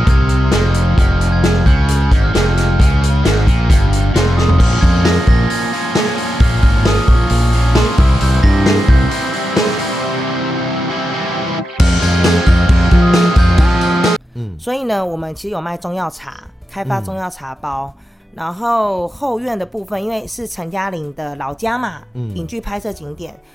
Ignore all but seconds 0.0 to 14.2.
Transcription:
0.07 fingered electric bass C2, overdriven electric guitar C3, glockenspiel G#6, kick, closed hi-hat
0.29 closed hi-hat
0.51 fingered electric bass F1, overdriven electric guitar F2, snare, closed hi-hat
0.74 closed hi-hat
0.98 fingered electric bass F1, overdriven electric guitar F2, glockenspiel F6, kick, closed hi-hat
1.21 closed hi-hat
1.32 glockenspiel G#6
1.44 snare, closed hi-hat
1.66 fingered electric bass C#2, overdriven electric guitar C#3, glockenspiel G6, kick, closed hi-hat
1.88 closed hi-hat
2.11 fingered electric bass G#1, overdriven electric guitar G#2, kick, closed hi-hat
2.24 glockenspiel F6
2.34 fingered electric bass F1, overdriven electric guitar F2, glockenspiel F6, snare, closed hi-hat
2.57 glockenspiel F6, snare, closed hi-hat
2.79 fingered electric bass C#2, overdriven electric guitar C#3, kick, closed hi-hat
3.03 closed hi-hat
3.23 fingered electric bass G#1, overdriven electric guitar G#2, snare, closed hi-hat
3.46 fingered electric bass A#1, overdriven electric guitar A#2, kick, closed hi-hat
3.69 fingered electric bass G1, overdriven electric guitar G2, kick, closed hi-hat
3.93 closed hi-hat
4.14 fingered electric bass F1, overdriven electric guitar F2, glockenspiel C6, snare, closed hi-hat
4.37 glockenspiel D#6, snare
4.49 floor tom
4.58 fingered electric bass A#1, overdriven electric guitar A#2 F3 A#3 C#4 F4, glockenspiel F6, kick, crash
4.81 fingered electric bass F2, glockenspiel G#6, kick, open hi-hat
5.05 glockenspiel A#6, snare, open hi-hat
5.27 fingered electric bass A#1, glockenspiel A#6, kick, open hi-hat
5.50 glockenspiel G#6, open hi-hat
5.73 overdriven electric guitar A#2 F3 A#3 C#4 F4, open hi-hat
5.95 overdriven electric guitar A#2 F3 A#3 C#4 F4, snare, open hi-hat
6.07 snare
6.18 open hi-hat
6.40 fingered electric bass A#1, overdriven electric guitar A#2 F3 A#3 C#4 F4, glockenspiel F6, kick, open hi-hat
6.63 fingered electric bass G#1, glockenspiel F6, kick, open hi-hat
6.85 glockenspiel D#6, snare, open hi-hat
7.08 fingered electric bass A#1, glockenspiel C#6, kick, open hi-hat
7.30 fingered electric bass A#1, open hi-hat
7.53 overdriven electric guitar A#2 F3 A#3 C#4 F4, open hi-hat
7.75 overdriven electric guitar A#2 F3 A#3 C#4 F4, glockenspiel C6, snare, open hi-hat
7.98 fingered electric bass C2, overdriven electric guitar C3 E3 G3 C4 E4, glockenspiel E6, kick, open hi-hat
8.21 fingered electric bass C2, analog synth pad G4 C5 E5 C6, glockenspiel G6, open hi-hat
8.43 fingered electric bass G2, glockenspiel A#6, kick, open hi-hat
8.66 glockenspiel C7, snare, open hi-hat
8.88 fingered electric bass C2, glockenspiel G6, kick, open hi-hat
9.11 overdriven electric guitar C3 E3 G3 C4 E4, open hi-hat
9.33 overdriven electric guitar C3 E3 G3 C4 E4, open hi-hat
9.56 snare, open hi-hat
9.67 snare
9.77 overdriven electric guitar C3 E3 G3 C4 E4, open hi-hat
10.90 overdriven electric guitar C3 E3 G3 C4 E4
11.14 overdriven electric guitar C3 E3 G3 C4 E4
11.80 overdriven electric guitar F2 C3 F3 G#3 C4 F4, fingered electric bass F2, analog synth pad F4 C5 D#5 G#5, glockenspiel F6, kick, crash, tambourine
12.02 fingered electric bass F2, glockenspiel G#6, tambourine, crash
12.24 overdriven electric guitar F2 C3 F3 G#3 C4 F4, glockenspiel G#6, snare, tambourine, crash
12.46 overdriven electric guitar F2 C3 F3 G#3 C4 F4, fingered electric bass F2, glockenspiel F6, kick, tambourine, crash
12.59 tambourine
12.69 fingered electric bass F2, overdriven electric guitar F2 C3 F3 G#3 C4 F4, kick, crash
12.81 tambourine
12.91 fingered electric bass F3, kick, tambourine, crash
13.02 glockenspiel D#6
13.13 overdriven electric guitar F2 C3 F3 G#3 C4 F4, snare, tambourine, crash
13.36 fingered electric bass F2, overdriven electric guitar F2 C3 F3 G#3 C4 F4, glockenspiel G6, kick, tambourine, crash
13.58 overdriven electric guitar F2 C3 F3 G#3 C4 F4, fingered electric bass F3, glockenspiel F6, kick, tambourine, crash
13.70 tambourine
13.81 glockenspiel F6, tambourine, crash
14.04 overdriven electric guitar F2 C3 F3 G#3 C4 F4, glockenspiel D#6, snare, tambourine, crash

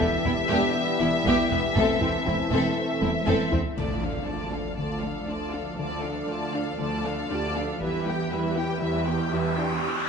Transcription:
Already playing: trombone section E3 G3, analog synth pad E3 B3 G4 E5, french horn section B3 E4, violin section E5
0.00 synth arpeggio sound B3, viola section B3, felt piano A4, taiko low
0.24 double bass section E1, cello section E2, synth arpeggio sound B3, viola section B3, violin section E4, taiko low
0.50 double bass section E1, cello section E2, synth arpeggio sound E3, viola section B3, felt piano D4 D5, violin section G4
1.00 double bass section E1, cello section E2, viola section B3, violin section E4, synth arpeggio sound E4
1.25 double bass section E1, cello section E2, synth arpeggio sound E3, viola section B3, violin section G4, taiko
1.50 double bass section E1, cello section E2, violin section B3, synth arpeggio sound B3, viola section B3, taiko low
1.75 double bass section E1, cello section E2, synth arpeggio sound A3, trombone section A3, french horn section C4, analog synth pad C4 A4, viola section C4, violin section A4, taiko
2.01 double bass section E1, cello section E2, violin section C4, viola section C4, synth arpeggio sound E4, taiko low
2.26 double bass section E1, cello section E2, viola section C4, synth arpeggio sound E4, violin section E4, taiko low
2.51 double bass section E1, cello section E2, synth arpeggio sound A3, viola section C4, violin section A4
3.01 double bass section E1, cello section E2, viola section C4, violin section E4, synth arpeggio sound A4, taiko high
3.26 double bass section E1, cello section E2, synth arpeggio sound A3, viola section C4, violin section A4, taiko low-mid
3.52 double bass section E1, cello section E2, violin section C4, viola section C4, synth arpeggio sound E4, taiko low
3.78 cello section D2, synth arpeggio sound D3, analog synth pad F3 D4 A4 D5, viola section A3 F4, felt piano A4, violin section D5 A5, taiko, impact
4.03 synth arpeggio sound F3, viola section D4, violin section A4 F5
4.27 cello section D2, viola section A3 F4, violin section D5 A5
4.52 synth arpeggio sound D4, viola section D4, violin section A4 F5, taiko
4.77 cello section D2, synth arpeggio sound D3, viola section A3 F4, violin section D5 A5
5.01 synth arpeggio sound A3, viola section D4, violin section A4 F5
5.28 cello section D2, viola section A3 F4, synth arpeggio sound D4, violin section D5 A5
5.53 synth arpeggio sound D4, viola section D4, violin section A4 F5
5.79 cello section D2, synth arpeggio sound D3, viola section A3 F4, violin section D5 A5
6.04 synth arpeggio sound F3, viola section D4, violin section A4 F5
6.29 cello section D2, viola section A3 F4, violin section D5 A5
6.55 synth arpeggio sound D4, viola section D4, violin section A4 F5
6.79 cello section D2, synth arpeggio sound D3, viola section A3 F4, violin section D5 A5
7.06 synth arpeggio sound A3, viola section D4, violin section A4 F5
7.30 cello section D2, viola section A3 F4, synth arpeggio sound D4, felt piano G4, violin section D5 A5
7.56 synth arpeggio sound D4, viola section D4, violin section A4 F5
7.79 cello section E2, analog synth pad E3 E4 G4 B4, synth arpeggio sound E3, viola section G3 E4, violin section B4 E5, taiko, riser
8.06 synth arpeggio sound G3, viola section B3 G4, violin section G4 G5
8.31 cello section E2, viola section G3 E4, violin section B4 E5
8.57 viola section B3 G4, synth arpeggio sound E4, violin section G4 G5
8.82 cello section E2, synth arpeggio sound E3, viola section G3 E4, violin section B4 E5
9.07 viola section B3 G4, synth arpeggio sound B3, violin section G4 G5
9.32 cello section E2, viola section G3 E4, synth arpeggio sound E4, violin section B4 E5
9.57 viola section B3 G4, felt piano D4 D5, synth arpeggio sound E4, violin section G4 G5

